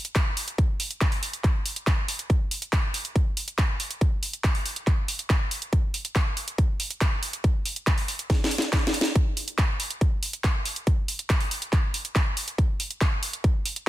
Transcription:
0.05 closed hi-hat medium
0.16 kick loud
0.16 clap loud
0.16 closed hi-hat medium
0.37 open hi-hat loud
0.48 closed hi-hat medium
0.58 kick loud
0.58 closed hi-hat medium
0.80 open hi-hat loud
0.91 closed hi-hat medium
1.01 kick loud
1.01 clap loud
1.01 closed hi-hat medium
1.12 open hi-hat medium
1.23 open hi-hat loud
1.33 closed hi-hat medium
1.44 kick loud
1.44 clap medium
1.44 closed hi-hat medium
1.66 open hi-hat loud
1.76 closed hi-hat medium
1.87 kick loud
1.87 clap loud
1.87 closed hi-hat medium
2.08 open hi-hat loud
2.19 closed hi-hat medium
2.30 kick loud
2.30 closed hi-hat medium
2.51 open hi-hat loud
2.62 closed hi-hat medium
2.73 kick loud
2.73 clap loud
2.73 closed hi-hat medium
2.94 open hi-hat loud
3.05 closed hi-hat medium
3.16 kick loud
3.16 closed hi-hat medium
3.37 open hi-hat loud
3.48 closed hi-hat medium
3.58 kick loud
3.58 clap loud
3.58 closed hi-hat medium
3.80 open hi-hat loud
3.91 closed hi-hat medium
4.01 kick loud
4.01 closed hi-hat medium
4.23 open hi-hat loud
4.33 closed hi-hat medium
4.44 kick loud
4.44 clap loud
4.44 closed hi-hat medium
4.55 open hi-hat medium
4.66 open hi-hat loud
4.76 closed hi-hat medium
4.87 kick loud
4.87 clap medium
4.87 closed hi-hat medium
5.08 open hi-hat loud
5.19 closed hi-hat medium
5.30 kick loud
5.30 clap loud
5.30 closed hi-hat medium
5.51 open hi-hat loud
5.62 closed hi-hat medium
5.73 kick loud
5.73 closed hi-hat medium
5.94 open hi-hat loud
6.05 closed hi-hat medium
6.15 kick loud
6.15 clap loud
6.15 closed hi-hat medium
6.37 open hi-hat loud
6.48 closed hi-hat medium
6.58 kick loud
6.58 closed hi-hat medium
6.80 open hi-hat loud
6.91 closed hi-hat medium
7.01 kick loud
7.01 clap loud
7.01 closed hi-hat medium
7.23 open hi-hat loud
7.33 closed hi-hat medium
7.44 kick loud
7.44 closed hi-hat medium
7.66 open hi-hat loud
7.76 closed hi-hat medium
7.87 kick loud
7.87 clap loud
7.87 closed hi-hat medium
7.98 open hi-hat medium
8.08 open hi-hat loud
8.19 closed hi-hat medium
8.30 kick loud
8.30 snare medium
8.30 closed hi-hat medium
8.44 snare medium
8.51 open hi-hat loud
8.58 snare medium
8.58 closed hi-hat medium
8.73 kick loud
8.73 snare medium
8.73 clap loud
8.73 closed hi-hat medium
8.87 snare loud
8.94 open hi-hat loud
9.01 snare loud
9.01 closed hi-hat medium
9.16 kick loud
9.16 closed hi-hat medium
9.37 open hi-hat loud
9.48 closed hi-hat medium
9.58 kick loud
9.58 clap loud
9.58 closed hi-hat medium
9.80 open hi-hat loud
9.90 closed hi-hat medium
10.01 kick loud
10.01 closed hi-hat medium
10.23 open hi-hat loud
10.33 closed hi-hat medium
10.44 kick loud
10.44 clap loud
10.44 closed hi-hat medium
10.65 open hi-hat loud
10.76 closed hi-hat medium
10.87 kick loud
10.87 closed hi-hat medium
11.08 open hi-hat loud
11.19 closed hi-hat medium
11.30 kick loud
11.30 clap loud
11.30 closed hi-hat medium
11.41 open hi-hat medium
11.51 open hi-hat loud
11.62 closed hi-hat medium
11.73 kick loud
11.73 clap medium
11.73 closed hi-hat medium
11.94 open hi-hat loud
12.05 closed hi-hat medium
12.16 kick loud
12.16 clap loud
12.16 closed hi-hat medium
12.37 open hi-hat loud
12.48 closed hi-hat medium
12.58 kick loud
12.58 closed hi-hat medium
12.80 open hi-hat loud
12.91 closed hi-hat medium
13.01 kick loud
13.01 clap loud
13.01 closed hi-hat medium
13.23 open hi-hat loud
13.33 closed hi-hat medium
13.44 kick loud
13.44 closed hi-hat medium
13.66 open hi-hat loud
13.76 closed hi-hat medium

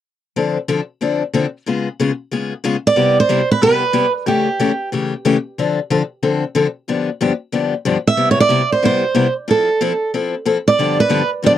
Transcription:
0.36 0.57 D3 medium
0.36 0.57 F3 medium
0.36 0.57 C4 medium
0.36 0.57 D4 medium
0.36 0.57 A4 medium
0.68 0.80 D3 medium
0.68 0.80 F3 medium
0.68 0.80 C4 medium
0.68 0.80 D4 medium
0.68 0.80 A4 medium
1.01 1.22 D3 soft
1.01 1.22 F3 medium
1.01 1.22 C4 medium
1.01 1.22 D4 medium
1.01 1.22 A4 medium
1.34 1.45 D3 medium
1.34 1.45 F3 medium
1.34 1.45 C4 medium
1.34 1.45 D4 medium
1.34 1.45 A4 medium
1.66 1.87 C#3 medium
1.66 1.87 G#3 medium
1.66 1.87 B3 medium
1.66 1.88 F4 medium
1.66 1.88 G#4 medium
2.00 2.10 C#3 medium
2.00 2.11 G#3 medium
2.00 2.11 B3 medium
2.00 2.11 F4 medium
2.00 2.11 G#4 medium
2.31 2.52 C#3 medium
2.31 2.52 G#3 medium
2.31 2.53 B3 medium
2.31 2.53 F4 medium
2.31 2.53 G#4 medium
2.64 2.75 C#3 medium
2.64 2.75 G#3 medium
2.64 2.75 B3 medium
2.64 2.76 F4 medium
2.64 2.76 G#4 medium
2.87 3.19 D5 medium
2.96 3.17 C3 medium
2.96 3.17 G3 medium
2.96 3.17 B3 medium
2.96 3.18 E4 medium
2.96 3.17 G4 medium
3.20 3.49 C5 medium
3.29 3.40 C3 medium
3.29 3.40 G3 medium
3.29 3.40 B3 medium
3.29 3.41 E4 medium
3.29 3.41 G4 medium
3.51 3.62 B4 medium
3.61 3.82 C3 soft
3.61 3.82 G3 medium
3.61 3.82 B3 medium
3.61 3.83 E4 medium
3.61 3.83 G4 medium
3.61 4.11 B4 medium
3.93 4.05 C3 medium
3.93 4.05 G3 medium
3.93 4.05 B3 medium
3.93 4.05 E4 medium
3.93 4.05 G4 medium
4.26 4.47 C#3 medium
4.26 4.47 E3 medium
4.26 4.47 A3 medium
4.26 4.47 C#4 medium
4.26 4.48 G4 medium
4.26 4.89 G4 medium
4.59 4.71 C#3 medium
4.59 4.71 E3 medium
4.59 4.71 A3 medium
4.59 4.71 C#4 medium
4.59 4.71 G4 medium
4.92 5.13 C#3 medium
4.92 5.13 E3 medium
4.92 5.13 A3 medium
4.92 5.13 C#4 medium
4.92 5.13 G4 medium
5.25 5.36 C#3 medium
5.25 5.36 E3 medium
5.25 5.36 A3 medium
5.25 5.36 C#4 medium
5.25 5.36 G4 medium
5.58 5.78 D3 medium
5.58 5.79 F3 medium
5.58 5.79 C4 medium
5.58 5.79 D4 medium
5.58 5.79 A4 medium
5.90 6.01 D3 medium
5.90 6.01 F3 medium
5.90 6.01 C4 medium
5.90 6.02 D4 medium
5.90 6.02 A4 medium
6.23 6.43 D3 medium
6.23 6.43 F3 medium
6.23 6.43 C4 medium
6.23 6.43 D4 medium
6.23 6.43 A4 medium
6.55 6.66 D3 medium
6.55 6.66 F3 medium
6.55 6.66 C4 medium
6.55 6.67 D4 medium
6.55 6.66 A4 medium
6.88 7.08 G2 medium
6.88 7.08 D3 medium
6.88 7.09 F3 medium
6.88 7.09 B3 medium
6.88 7.09 D4 medium
6.88 7.09 G4 medium
7.21 7.31 G2 medium
7.21 7.31 D3 medium
7.21 7.32 F3 medium
7.21 7.32 B3 medium
7.21 7.32 D4 medium
7.21 7.32 G4 medium
7.52 7.73 G2 medium
7.52 7.73 D3 medium
7.52 7.73 F3 medium
7.52 7.73 B3 medium
7.52 7.74 D4 medium
7.52 7.74 G4 medium
7.85 7.96 G2 medium
7.85 7.96 D3 medium
7.85 7.97 F3 medium
7.85 7.96 B3 medium
7.85 7.97 D4 medium
7.85 7.97 G4 medium
8.07 8.31 E5 medium
8.17 8.38 C3 medium
8.17 8.38 G3 medium
8.17 8.38 B3 medium
8.17 8.38 E4 medium
8.17 8.38 G4 medium
8.31 8.38 C#5 medium
8.40 8.69 D5 medium
8.49 8.61 C3 medium
8.49 8.61 G3 medium
8.49 8.61 B3 medium
8.49 8.61 E4 medium
8.49 8.61 G4 medium
8.72 8.84 C5 medium
8.82 9.03 C3 medium
8.82 9.03 G3 medium
8.82 9.03 B3 medium
8.82 9.04 E4 medium
8.82 9.04 G4 medium
8.82 9.33 C5 medium
9.15 9.26 C3 medium
9.15 9.26 G3 medium
9.15 9.26 B3 medium
9.15 9.26 E4 medium
9.15 9.26 G4 medium
9.48 9.68 F3 medium
9.48 9.68 C4 medium
9.48 9.68 E4 medium
9.48 9.69 A4 medium
9.48 10.10 A4 medium
9.81 9.92 F3 medium
9.81 9.92 C4 medium
9.81 9.92 E4 medium
9.81 9.92 A4 medium
10.14 10.34 F3 medium
10.14 10.34 C4 medium
10.14 10.34 E4 medium
10.14 10.34 A4 medium
10.45 10.56 F3 medium
10.45 10.57 C4 medium
10.45 10.57 E4 medium
10.45 10.57 A4 medium
10.68 10.97 D5 medium
10.79 10.99 G2 medium
10.79 10.99 D3 medium
10.79 10.99 F3 medium
10.79 10.99 B3 medium
10.79 10.99 D4 medium
10.79 10.99 G4 medium
11.00 11.29 B4 medium
11.09 11.21 G2 medium
11.09 11.21 D3 medium
11.09 11.21 F3 medium
11.09 11.21 B3 medium
11.09 11.21 D4 medium
11.09 11.22 G4 medium
11.43 11.57 G2 medium
11.43 11.57 D3 medium
11.43 11.57 F3 medium
11.43 11.57 B3 medium
11.43 11.57 D4 medium
11.43 11.57 G4 medium
11.43 11.51 D5 loud

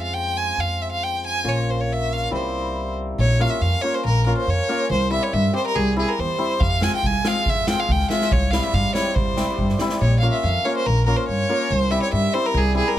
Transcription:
0.00 0.56 F2 medium
0.00 1.50 G#3 medium
0.00 1.50 C4 soft
0.00 1.44 F4 medium
0.00 0.15 F5 medium
0.13 0.38 G5 medium
0.37 0.61 G#5 medium
0.58 1.43 F2 medium
0.58 0.83 F5 medium
0.82 0.91 E5 medium
0.92 1.05 F5 medium
1.03 1.24 G5 medium
1.26 1.50 G#5 medium
1.44 2.30 A#1 medium
1.44 3.39 A#3 medium
1.44 2.37 C#4 soft
1.44 2.37 F4 medium
1.44 1.71 C#5 medium
1.70 1.82 C5 medium
1.80 1.94 C#5 medium
1.92 2.15 E5 medium
2.13 2.33 F5 medium
2.31 3.17 C2 medium
2.31 3.23 G3 medium
2.31 3.46 C4 medium
2.31 3.46 E4 medium
2.31 2.94 C5 medium
3.18 3.44 A#1 loud
3.18 3.42 C#5 medium
3.39 3.50 A#3 medium
3.39 3.50 C#4 medium
3.39 3.50 F4 medium
3.39 3.51 F5 medium
3.50 3.63 E5 medium
3.61 3.74 F2 medium
3.61 3.83 F5 medium
3.81 3.94 A#3 medium
3.81 3.93 C#4 medium
3.81 3.94 F4 medium
3.81 3.96 C#5 medium
3.94 4.04 C5 medium
4.05 4.30 A#1 medium
4.05 4.25 A#4 medium
4.26 4.37 A#3 medium
4.26 4.37 C#4 medium
4.26 4.37 F4 medium
4.26 4.36 A#4 medium
4.37 4.51 C5 medium
4.47 4.60 F2 medium
4.47 4.91 C#5 medium
4.69 4.79 A#3 medium
4.69 4.79 C#4 medium
4.69 4.79 F4 medium
4.90 5.16 C2 loud
4.90 5.11 C5 medium
5.10 5.52 G3 medium
5.10 5.22 C4 medium
5.10 5.22 E4 medium
5.10 5.24 E5 medium
5.23 5.35 C#5 medium
5.33 5.46 G2 loud
5.33 5.54 E5 medium
5.53 5.95 G3 medium
5.53 5.64 C4 medium
5.53 5.64 G4 medium
5.53 5.65 C5 medium
5.67 5.77 A#4 medium
5.75 6.01 C2 loud
5.75 5.97 G#4 medium
5.96 6.37 G3 medium
5.96 6.07 C4 medium
5.96 6.07 E4 medium
5.96 6.10 G#4 medium
6.09 6.21 A#4 medium
6.19 6.32 E2 medium
6.19 6.62 C5 medium
6.38 6.66 G3 medium
6.38 6.50 C4 medium
6.38 6.50 E4 medium
6.60 6.87 F2 loud
6.60 6.85 F5 loud
6.60 kick medium
6.80 7.23 G#3 medium
6.80 6.92 C4 medium
6.80 6.92 F4 medium
6.80 6.93 G#5 medium
6.80 snare medium
6.96 7.07 G5 medium
7.03 7.16 C2 medium
7.03 7.29 G#5 medium
7.03 kick medium
7.24 7.67 G#3 medium
7.24 7.36 C4 medium
7.24 7.36 F4 medium
7.24 7.51 F5 medium
7.24 snare medium
7.46 7.72 F2 medium
7.46 7.69 E5 loud
7.46 kick medium
7.67 8.10 G#3 medium
7.67 7.79 C4 medium
7.67 7.79 F4 medium
7.67 7.81 G5 medium
7.67 snare medium
7.80 7.93 F5 medium
7.89 8.02 C#2 medium
7.89 8.10 G5 loud
7.89 kick medium
8.00 snare soft
8.10 8.37 G#3 medium
8.10 8.22 C4 medium
8.10 8.21 F4 medium
8.10 8.34 E5 loud
8.10 snare medium
8.21 snare medium
8.32 8.57 C2 loud
8.32 8.52 C#5 medium
8.32 kick medium
8.51 8.93 G3 medium
8.51 8.64 C4 medium
8.51 8.64 E4 medium
8.51 8.65 F5 medium
8.51 snare medium
8.63 8.75 E5 medium
8.63 snare soft
8.73 8.87 G2 loud
8.73 8.95 F5 medium
8.73 kick medium
8.94 9.36 G3 medium
8.94 9.06 C4 medium
8.94 9.06 E4 medium
8.94 9.10 C#5 medium
8.94 snare medium
9.10 9.16 C#5 medium
9.15 9.42 C2 medium
9.15 9.80 C5 medium
9.15 kick medium
9.37 9.80 G3 medium
9.37 9.49 C4 medium
9.37 9.49 E4 medium
9.37 snare medium
9.58 9.71 G2 medium
9.58 kick medium
9.69 snare soft
9.79 10.07 G3 medium
9.79 9.91 C4 medium
9.79 9.92 E4 medium
9.79 snare medium
9.90 snare medium
10.01 10.27 A#1 loud
10.01 10.19 C#5 medium
10.20 10.33 A#3 medium
10.20 10.34 C#4 medium
10.20 10.34 F4 medium
10.20 10.30 F5 medium
10.30 10.44 E5 medium
10.30 10.33 F5 medium
10.42 10.56 F2 loud
10.42 10.66 F5 medium
10.65 10.76 A#3 medium
10.65 10.76 C#4 medium
10.65 10.76 F4 medium
10.65 10.76 C#5 medium
10.77 10.87 C5 medium
10.86 11.12 A#1 medium
10.86 11.06 A#4 medium
11.06 11.18 A#3 medium
11.06 11.18 C#4 medium
11.06 11.18 F4 medium
11.06 11.18 A#4 medium
11.16 11.27 C5 medium
11.28 11.41 G2 medium
11.28 11.74 C#5 medium
11.49 11.61 A#3 medium
11.49 11.61 C#4 medium
11.49 11.60 F4 medium
11.70 11.96 C2 loud
11.70 11.92 C5 medium
11.91 12.33 G3 medium
11.91 12.02 C4 medium
11.91 12.02 E4 medium
11.91 12.02 E5 medium
12.02 12.12 C#5 medium
12.13 12.25 G2 loud
12.13 12.35 E5 medium
12.34 12.73 G3 medium
12.34 12.45 C4 medium
12.34 12.45 E4 medium
12.34 12.47 C5 medium
12.46 12.59 A#4 medium
12.54 12.79 C2 loud
12.54 12.76 G#4 medium
12.74 12.98 G3 medium
12.74 12.86 C4 medium
12.74 12.86 E4 medium
12.74 12.89 G#4 medium
12.88 12.98 A#4 medium

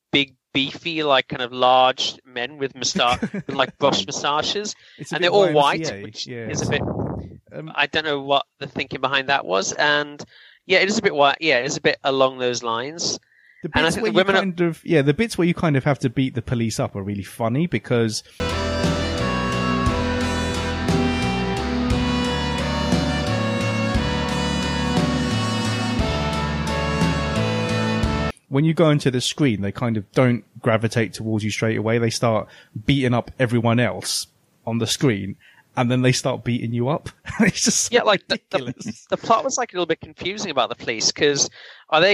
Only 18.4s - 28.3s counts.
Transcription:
18.40 18.50 G3 medium
18.40 18.50 E4 medium
18.40 18.52 G4 medium
18.40 18.54 B4 medium
18.40 21.87 B4 medium
18.40 21.87 E5 medium
18.40 21.87 G5 medium
18.40 19.84 E6 medium
18.49 18.79 E1 medium
18.49 18.86 E3 medium
18.49 19.19 G3 medium
18.49 18.85 B3 medium
18.49 18.84 E4 medium
18.49 18.82 G4 medium
18.49 19.22 D5 loud
18.49 ride medium
18.84 19.13 E1 medium
18.84 19.85 E3 medium
18.84 19.55 B3 medium
18.84 19.53 E4 medium
18.84 19.51 G4 medium
18.84 snare loud
18.84 ride medium
19.18 19.47 B1 loud
19.18 19.87 G3 medium
19.18 19.91 C#5 loud
19.18 ride medium
19.52 19.81 B1 medium
19.52 19.87 B3 medium
19.52 19.87 E4 medium
19.52 19.88 G4 medium
19.52 ride medium
19.86 20.15 E1 medium
19.86 20.53 E3 medium
19.86 20.21 G3 medium
19.86 20.23 B3 medium
19.86 20.21 E4 medium
19.86 20.19 G4 loud
19.86 20.22 B4 medium
19.86 kick loud
19.86 ride medium
20.20 20.49 E1 medium
20.20 20.55 G3 medium
20.20 20.55 B3 medium
20.20 20.55 E4 medium
20.20 20.56 G4 medium
20.20 20.75 B4 loud
20.20 ride medium
20.54 20.83 E1 medium
20.54 20.90 E3 medium
20.54 21.23 G3 medium
20.54 20.90 B3 medium
20.54 20.88 E4 medium
20.54 20.87 G4 medium
20.54 ride medium
20.88 21.17 E1 medium
20.88 21.90 E3 medium
20.88 21.59 B3 medium
20.88 21.57 E4 medium
20.88 21.56 G4 medium
20.88 21.62 G4 loud
20.88 snare loud
20.88 ride medium
21.22 21.51 B1 medium
21.22 21.91 G3 medium
21.22 ride medium
21.57 21.85 C#2 medium
21.57 21.91 B3 medium
21.57 21.90 E4 medium
21.57 21.89 G4 medium
21.57 ride medium
21.90 22.19 D2 medium
21.90 22.62 D3 medium
21.90 22.57 F#3 medium
21.90 22.26 B3 medium
21.90 22.25 C#4 medium
21.90 22.23 F#4 medium
21.90 25.95 B4 medium
21.90 22.62 B4 medium
21.90 25.96 F#5 medium
21.90 25.96 C#6 medium
21.90 kick loud
21.90 ride medium
22.24 22.53 D2 medium
22.24 22.59 F#3 medium
22.24 22.58 B3 medium
22.24 22.59 C#4 medium
22.24 22.60 F#4 medium
22.24 ride medium
22.57 22.87 D2 medium
22.57 22.93 F#3 medium
22.57 22.92 B3 medium
22.57 22.92 C#4 medium
22.57 22.91 F#4 medium
22.57 23.31 D5 medium
22.57 ride medium
22.92 23.21 D2 loud
22.92 23.93 D3 medium
22.92 23.93 F#3 medium
22.92 23.61 B3 medium
22.92 23.60 C#4 medium
22.92 23.58 F#4 medium
22.92 snare loud
22.92 ride medium
23.27 23.55 A2 loud
23.27 23.94 F#3 medium
23.27 23.99 C#5 loud
23.27 ride medium
23.59 23.89 A2 medium
23.59 23.94 B3 medium
23.59 23.94 C#4 medium
23.59 23.95 F#4 medium
23.59 ride medium
23.94 24.23 D2 medium
23.94 24.67 D3 medium
23.94 24.61 F#3 medium
23.94 24.30 B3 medium
23.94 24.28 C#4 medium
23.94 24.27 F#4 loud
23.94 24.30 B4 medium
23.94 kick loud
23.94 ride medium
24.28 24.57 D2 medium
24.28 24.62 F#3 medium
24.28 24.62 B3 medium
24.28 24.63 C#4 medium
24.28 24.64 F#4 medium
24.28 25.00 B4 loud
24.28 ride medium
24.62 24.91 D2 medium
24.62 24.97 F#3 medium
24.62 24.96 B3 medium
24.62 24.96 C#4 medium
24.62 24.94 F#4 medium
24.62 ride medium
24.96 25.26 D2 medium
24.96 25.98 D3 medium
24.96 25.98 F#3 medium
24.96 25.66 B3 medium
24.96 25.65 C#4 medium
24.96 25.63 F#4 medium
24.96 26.01 F#4 loud
24.96 25.99 D5 medium
24.96 snare loud
24.96 ride medium
25.31 25.59 A2 loud
25.31 25.99 F#3 medium
25.31 ride medium
25.64 25.93 A2 medium
25.64 25.98 B3 medium
25.64 25.98 C#4 medium
25.64 25.97 F#4 medium
25.64 ride medium
25.98 26.27 D2 loud
25.98 26.70 D3 medium
25.98 26.66 E3 medium
25.98 26.34 A3 medium
25.98 26.33 D4 medium
25.98 28.31 A4 medium
25.98 26.41 A4 medium
25.98 26.31 A4 medium
25.98 28.31 E5 medium
25.98 26.41 E5 medium
25.98 28.31 E6 medium
25.98 kick loud
25.98 crash medium
26.32 26.62 D2 medium
26.32 26.66 E3 medium
26.32 26.67 A3 medium
26.32 26.68 D4 medium
26.32 26.69 A4 medium
26.32 ride medium
26.67 26.96 D2 medium
26.67 27.02 E3 medium
26.67 27.02 A3 medium
26.67 27.00 D4 medium
26.67 27.00 A4 medium
26.67 27.39 C#5 medium
26.67 27.31 A5 medium
26.67 ride medium
27.01 27.30 D2 medium
27.01 28.01 D3 medium
27.01 28.03 E3 medium
27.01 27.71 A3 medium
27.01 27.69 D4 medium
27.01 27.68 A4 loud
27.01 snare loud
27.01 ride medium
27.34 27.64 A2 medium
27.34 28.03 E3 medium
27.34 28.04 B4 loud
27.34 28.03 E5 medium
27.34 ride medium
27.68 27.98 A2 medium
27.68 28.03 A3 medium
27.68 28.03 D4 medium
27.68 28.05 A4 medium
27.68 ride medium
28.02 28.31 D2 loud
28.02 28.31 D3 medium
28.02 28.31 E3 medium
28.02 28.31 A3 medium
28.02 28.31 D4 medium
28.02 28.31 A4 medium
28.02 28.31 A4 loud
28.02 28.31 E5 medium
28.02 28.31 C#6 medium
28.02 kick loud
28.02 ride medium

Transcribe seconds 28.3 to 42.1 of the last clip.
when you go into the screen, they kind of don't gravitate towards you straight away. They start beating up everyone else on the screen, and then they start beating you up. it's just Yeah, like the, the, the plot was like a little bit confusing about the police because are they